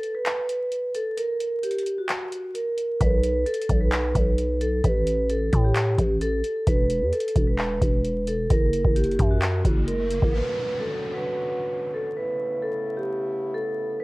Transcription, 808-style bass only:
3.01 3.45 B1 loud
3.69 4.13 B1 loud
4.15 4.81 B1 loud
4.84 5.50 A1 loud
5.53 5.97 A2 loud
5.98 6.42 A1 loud
6.67 7.03 E1 loud
7.01 7.12 E2 loud
7.36 7.80 E1 loud
7.81 8.47 E1 loud
8.50 8.83 F#1 loud
8.85 9.18 F#1 loud
9.19 9.63 F#2 loud
9.65 10.20 F#1 loud
10.22 10.33 F#1 loud

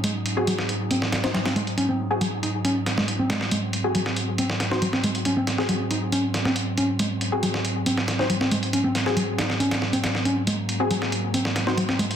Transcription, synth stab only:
0.37 0.45 C4 loud
0.37 0.45 F#4 medium
0.37 0.45 G#4 loud
1.24 1.32 C4 medium
1.24 1.32 F#4 medium
1.24 1.32 C5 medium
2.11 2.19 C4 medium
2.11 2.19 F#4 medium
2.11 2.19 G#4 loud
3.84 3.93 C4 medium
3.84 3.93 F#4 medium
3.84 3.93 G#4 loud
4.71 4.80 C4 medium
4.71 4.80 F#4 medium
4.71 4.80 C5 loud
5.58 5.67 C4 medium
5.58 5.67 F#4 medium
5.58 5.67 G#4 loud
7.32 7.40 C4 medium
7.32 7.40 F#4 medium
7.32 7.40 G#4 loud
8.19 8.27 C4 medium
8.19 8.27 F#4 medium
8.19 8.27 C5 medium
9.06 9.14 C4 medium
9.06 9.14 F#4 medium
9.06 9.14 G#4 loud
10.80 10.88 C4 loud
10.80 10.88 F#4 medium
10.80 10.88 G#4 loud
11.67 11.75 C4 medium
11.67 11.75 F#4 medium
11.67 11.75 C5 medium

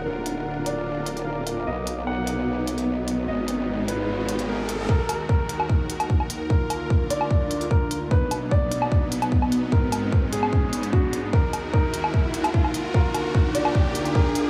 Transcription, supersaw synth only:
0.00 1.64 A#4 medium
0.06 1.65 D3 medium
0.06 1.65 D4 medium
0.06 1.65 F4 medium
1.67 3.26 F#3 medium
1.67 4.86 B3 medium
1.67 3.26 D#4 medium
3.28 4.87 G#3 medium
3.28 4.87 D#4 medium
4.89 6.48 D#2 medium
4.89 6.48 D#3 medium
4.89 6.48 F#4 medium
4.89 8.08 A#4 medium
6.50 8.10 D2 medium
6.50 8.10 D3 medium
6.50 8.10 F4 medium
8.11 9.71 B2 medium
8.11 9.71 F#3 medium
8.11 11.30 B3 medium
8.11 11.30 D#4 medium
9.72 11.32 G#2 medium
9.72 11.32 G#3 medium
11.33 12.93 D#2 medium
11.33 12.93 D#3 medium
11.33 12.93 F#4 medium
11.33 14.49 A#4 medium
12.94 14.49 D2 medium
12.94 14.49 D3 medium
12.94 14.49 F4 medium

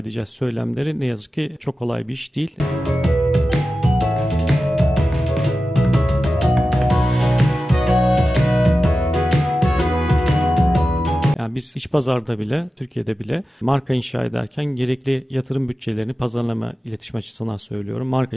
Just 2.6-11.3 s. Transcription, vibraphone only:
2.89 3.06 C#5 medium
3.07 3.51 B4 medium
3.50 3.53 G5 medium
3.55 3.85 G#5 loud
3.85 3.95 F#5 medium
3.97 4.01 F#5 medium
4.02 4.51 E5 medium
4.51 4.82 D#5 medium
4.80 5.72 E5 medium
6.37 6.42 F5 medium
6.43 6.92 F#5 medium
6.90 7.04 B5 loud
7.20 7.65 G#5 medium
7.88 8.19 F#5 medium
8.19 8.36 E5 medium
8.35 8.84 D#5 medium
8.84 9.15 E5 medium
9.13 9.58 F#5 medium
10.29 10.78 F#5 medium
10.77 11.07 B5 loud
11.07 11.34 G#5 loud

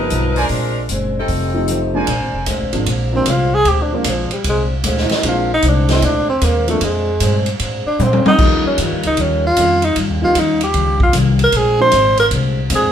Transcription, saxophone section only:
0.00 0.39 F3 medium
0.00 0.39 D#4 medium
0.00 0.39 A#4 medium
0.00 0.39 B4 medium
0.40 0.86 G#3 medium
0.40 0.87 D4 medium
0.40 0.86 F4 medium
0.40 0.87 A#4 medium
1.19 1.92 G3 medium
1.19 1.92 C4 medium
1.19 1.92 D#4 medium
1.19 1.92 A4 medium

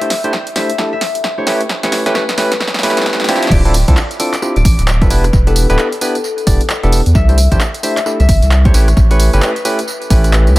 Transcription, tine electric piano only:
0.01 0.10 A3 medium
0.01 0.10 D4 medium
0.01 0.10 E4 medium
0.01 0.10 G4 medium
0.01 0.10 C5 medium
0.24 0.33 A3 medium
0.24 0.33 D4 medium
0.24 0.33 E4 medium
0.24 0.33 G4 medium
0.24 0.33 C5 loud
0.56 0.70 A3 medium
0.56 0.70 D4 medium
0.56 0.70 E4 medium
0.56 0.70 G4 medium
0.56 0.70 C5 medium
0.79 0.92 A3 medium
0.79 0.92 D4 medium
0.79 0.92 E4 medium
0.79 0.92 G4 medium
0.79 0.92 A4 medium
1.38 1.45 A3 medium
1.38 1.46 D4 medium
1.38 1.45 E4 medium
1.38 1.46 G4 medium
1.38 1.45 C5 medium
1.47 1.60 A3 medium
1.47 1.60 C#4 medium
1.47 1.60 E4 medium
1.47 1.60 G4 medium
1.47 1.60 B4 medium
1.83 2.03 A3 medium
1.83 2.03 C#4 medium
1.83 2.03 E4 medium
1.83 2.03 G4 medium
1.83 2.03 B4 medium
2.06 2.23 A3 medium
2.06 2.23 C#4 medium
2.06 2.23 E4 medium
2.06 2.23 G4 medium
2.06 2.23 B4 loud
2.38 2.51 A3 medium
2.38 2.51 C#4 medium
2.38 2.51 E4 medium
2.38 2.51 G4 medium
2.38 2.51 B4 loud
2.83 3.27 A3 loud
2.83 3.27 C#4 medium
2.83 3.27 E4 medium
2.83 3.27 G4 medium
2.83 3.27 B4 loud
3.29 3.62 C4 loud
3.29 3.62 D4 medium
3.29 3.62 E4 medium
3.29 3.62 F4 medium
3.29 3.62 G4 loud
3.65 3.74 C4 medium
3.65 3.74 D4 medium
3.65 3.74 E4 medium
3.65 3.74 F4 medium
3.65 3.74 A4 medium
3.88 3.97 C4 medium
3.88 3.97 D4 medium
3.88 3.97 E4 medium
3.88 3.97 F4 medium
3.88 3.97 A4 loud
4.20 4.33 C4 medium
4.20 4.33 D4 medium
4.20 4.33 E4 medium
4.20 4.33 F4 medium
4.20 4.33 A4 medium
4.42 4.56 C4 medium
4.42 4.56 D4 medium
4.42 4.56 E4 medium
4.42 4.56 F4 medium
4.42 4.56 G4 medium
5.02 5.09 C4 medium
5.02 5.09 D4 medium
5.02 5.09 E4 medium
5.02 5.09 F4 medium
5.02 5.09 A4 medium
5.10 5.24 B3 medium
5.10 5.24 D4 medium
5.10 5.24 E4 medium
5.10 5.24 G4 medium
5.10 5.24 B4 medium
5.47 5.66 B3 medium
5.47 5.66 D4 medium
5.47 5.66 E4 medium
5.47 5.66 G4 medium
5.47 5.66 B4 medium
5.70 5.87 B3 medium
5.70 5.87 D4 medium
5.70 5.87 E4 medium
5.70 5.87 G4 medium
5.70 5.87 B4 loud
6.01 6.15 B3 loud
6.01 6.15 D4 medium
6.01 6.15 E4 medium
6.01 6.15 G4 medium
6.01 6.15 B4 loud
6.47 6.61 B3 medium
6.47 6.61 D4 medium
6.47 6.61 E4 medium
6.47 6.61 G4 medium
6.47 6.61 D5 medium
6.83 7.00 B3 medium
6.83 7.00 D4 medium
6.83 7.00 E4 medium
6.83 7.00 G4 medium
6.83 7.00 A4 loud
7.29 7.38 A3 medium
7.29 7.38 D4 medium
7.29 7.38 E4 medium
7.29 7.38 G4 medium
7.29 7.38 C5 medium
7.52 7.60 A3 loud
7.52 7.60 D4 medium
7.52 7.60 E4 medium
7.52 7.60 G4 medium
7.52 7.60 C5 loud
7.83 7.97 A3 medium
7.83 7.97 D4 medium
7.83 7.97 E4 medium
7.83 7.97 G4 medium
7.83 7.97 C5 medium
8.06 8.20 A3 medium
8.06 8.20 D4 medium
8.06 8.20 E4 medium
8.06 8.20 G4 medium
8.06 8.20 A4 medium
8.65 8.73 A3 medium
8.65 8.73 D4 medium
8.65 8.73 E4 medium
8.65 8.73 G4 medium
8.65 8.73 C5 medium
8.74 8.88 A3 medium
8.74 8.88 C#4 medium
8.74 8.88 E4 medium
8.74 8.88 G4 medium
8.74 8.88 B4 medium
9.11 9.30 A3 medium
9.11 9.30 C#4 medium
9.11 9.30 E4 medium
9.11 9.30 G4 medium
9.11 9.30 B4 loud
9.33 9.50 A3 medium
9.33 9.50 C#4 medium
9.33 9.50 E4 medium
9.33 9.50 G4 medium
9.33 9.50 B4 loud
9.65 9.79 A3 loud
9.65 9.79 C#4 medium
9.65 9.79 E4 medium
9.65 9.79 G4 medium
9.65 9.79 B4 loud
10.10 10.54 A3 loud
10.10 10.54 C#4 medium
10.10 10.54 E4 medium
10.10 10.54 G4 medium
10.10 10.54 B4 loud

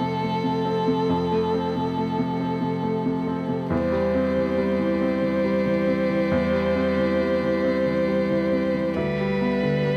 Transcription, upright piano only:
0.00 1.07 F2 medium
0.00 0.44 C3 soft
0.00 0.23 A3 soft
0.00 0.65 C4 soft
0.23 0.58 A3 soft
0.44 0.79 C3 soft
0.65 1.01 C4 soft
0.88 1.23 C3 soft
1.09 3.67 F2 medium
1.32 1.67 A3 soft
1.54 1.89 C4 soft
1.76 2.11 C3 soft
1.98 2.32 A3 soft
2.18 2.54 C3 medium
2.40 2.75 C4 soft
2.61 2.97 C3 soft
2.83 3.19 A3 soft
3.06 3.41 C3 soft
3.27 3.62 C4 soft
3.48 3.71 C3 soft
3.70 6.27 E2 medium
3.92 4.28 G3 soft
4.14 4.50 C4 medium
4.37 4.71 E3 soft
4.58 4.93 G3 soft
4.79 5.14 E3 medium
5.01 5.36 C4 soft
5.22 5.57 E3 soft
5.44 5.79 G3 soft
5.66 6.01 E3 soft
5.87 6.22 C4 soft
6.09 6.44 E3 soft
6.31 8.91 E2 medium
6.53 6.88 G3 soft
6.76 7.11 C4 soft
6.98 7.33 E3 soft
7.21 7.55 G3 soft
7.43 7.78 E3 soft
7.64 7.99 C4 soft
7.86 8.21 E3 soft
8.08 8.43 G3 soft
8.30 8.65 E3 soft
8.52 8.87 C4 soft
8.74 8.96 E3 soft
8.96 9.96 D2 medium
9.19 9.53 G3 soft
9.41 9.76 B3 soft
9.63 9.96 D3 soft
9.85 9.96 G3 soft

